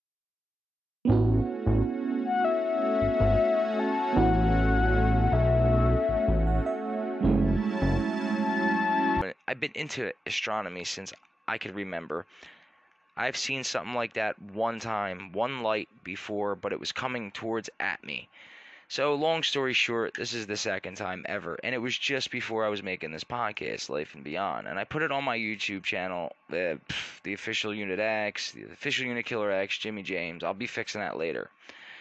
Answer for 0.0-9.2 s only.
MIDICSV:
0, 0, Header, 1, 5, 480
1, 0, Start_track
1, 0, Tempo, 769231
1, 676, Time_signature, 4, 2, 24, 8
1, 5750, End_track
2, 0, Start_track
2, 0, Title_t, "Soft synth lead"
2, 0, Program_c, 0, 80
2, 1405, Note_on_c, 0, 78, 104
2, 1524, Note_on_c, 0, 76, 90
2, 1534, Note_off_c, 0, 78, 0
2, 1640, Note_off_c, 0, 76, 0
2, 1645, Note_on_c, 0, 76, 99
2, 2366, Note_on_c, 0, 81, 103
2, 2376, Note_off_c, 0, 76, 0
2, 2601, Note_off_c, 0, 81, 0
2, 2606, Note_on_c, 0, 78, 108
2, 3326, Note_on_c, 0, 76, 100
2, 3336, Note_off_c, 0, 78, 0
2, 4281, Note_off_c, 0, 76, 0
2, 5244, Note_on_c, 0, 81, 127
2, 5750, Note_off_c, 0, 81, 0
2, 5750, End_track
3, 0, Start_track
3, 0, Title_t, "Analog synth pad"
3, 0, Program_c, 1, 89
3, 676, Note_on_c, 1, 61, 80
3, 676, Note_on_c, 1, 66, 95
3, 677, Note_on_c, 1, 57, 88
3, 4491, Note_off_c, 1, 61, 0
3, 4491, Note_off_c, 1, 66, 0
3, 4492, Note_off_c, 1, 57, 0
3, 4515, Note_on_c, 1, 61, 76
3, 4516, Note_on_c, 1, 54, 90
3, 4516, Note_on_c, 1, 64, 80
3, 4516, Note_on_c, 1, 81, 94
3, 5750, Note_off_c, 1, 54, 0
3, 5750, Note_off_c, 1, 61, 0
3, 5750, Note_off_c, 1, 64, 0
3, 5750, Note_off_c, 1, 81, 0
3, 5750, End_track
4, 0, Start_track
4, 0, Title_t, "FM electric piano"
4, 0, Program_c, 2, 5
4, 655, Note_on_c, 2, 59, 76
4, 669, Note_on_c, 2, 61, 77
4, 683, Note_on_c, 2, 64, 69
4, 697, Note_on_c, 2, 66, 89
4, 811, Control_c, 2, 64, 127
4, 2561, Note_off_c, 2, 59, 0
4, 2568, Note_off_c, 2, 61, 0
4, 2575, Note_off_c, 2, 64, 0
4, 2575, Note_on_c, 2, 59, 66
4, 2582, Note_off_c, 2, 66, 0
4, 2589, Note_on_c, 2, 61, 59
4, 2604, Note_on_c, 2, 64, 62
4, 2618, Note_on_c, 2, 66, 77
4, 4037, Note_on_c, 2, 78, 74
4, 4149, Note_off_c, 2, 78, 0
4, 4157, Note_on_c, 2, 76, 75
4, 4481, Note_off_c, 2, 59, 0
4, 4488, Note_off_c, 2, 61, 0
4, 4492, Note_off_c, 2, 76, 0
4, 4495, Note_off_c, 2, 64, 0
4, 4496, Note_on_c, 2, 56, 66
4, 4502, Note_off_c, 2, 66, 0
4, 4511, Note_on_c, 2, 61, 75
4, 4524, Control_c, 2, 64, 0
4, 4524, Note_on_c, 2, 64, 79
4, 4531, Note_off_c, 2, 56, 0
4, 4537, Note_on_c, 2, 57, 84
4, 4538, Note_on_c, 2, 56, 87
4, 4624, Control_c, 2, 64, 127
4, 5750, Note_off_c, 2, 56, 0
4, 5750, Note_off_c, 2, 57, 0
4, 5750, Note_off_c, 2, 61, 0
4, 5750, Note_off_c, 2, 64, 0
4, 5750, End_track
5, 0, Start_track
5, 0, Title_t, "Analog synth bass"
5, 0, Program_c, 3, 38
5, 679, Note_on_c, 3, 33, 98
5, 876, Note_off_c, 3, 33, 0
5, 1039, Note_on_c, 3, 33, 91
5, 1137, Note_off_c, 3, 33, 0
5, 1879, Note_on_c, 3, 32, 50
5, 1926, Note_off_c, 3, 32, 0
5, 1999, Note_on_c, 3, 32, 86
5, 2097, Note_off_c, 3, 32, 0
5, 2598, Note_on_c, 3, 33, 107
5, 3292, Note_off_c, 3, 33, 0
5, 3319, Note_on_c, 3, 35, 88
5, 3714, Note_off_c, 3, 35, 0
5, 3799, Note_on_c, 3, 33, 48
5, 3846, Note_off_c, 3, 33, 0
5, 3919, Note_on_c, 3, 33, 93
5, 4116, Note_off_c, 3, 33, 0
5, 4518, Note_on_c, 3, 30, 110
5, 4716, Note_off_c, 3, 30, 0
5, 4879, Note_on_c, 3, 30, 102
5, 4977, Note_off_c, 3, 30, 0
5, 5719, Note_on_c, 3, 28, 46
5, 5750, Note_off_c, 3, 28, 0
5, 5750, End_track
0, 0, End_of_file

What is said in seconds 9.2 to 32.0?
an, I've been into astronomy since I could remember. I've seen something like that one time, one light before, but it was coming towards at me. So, long story short, this is the second time ever, and it was just before I was making this podcast, Life and Beyond, and I put it on my YouTube channel, uh, the official Unit X, the official Unit Killer X, Jimmy James. I'll be fixing that later.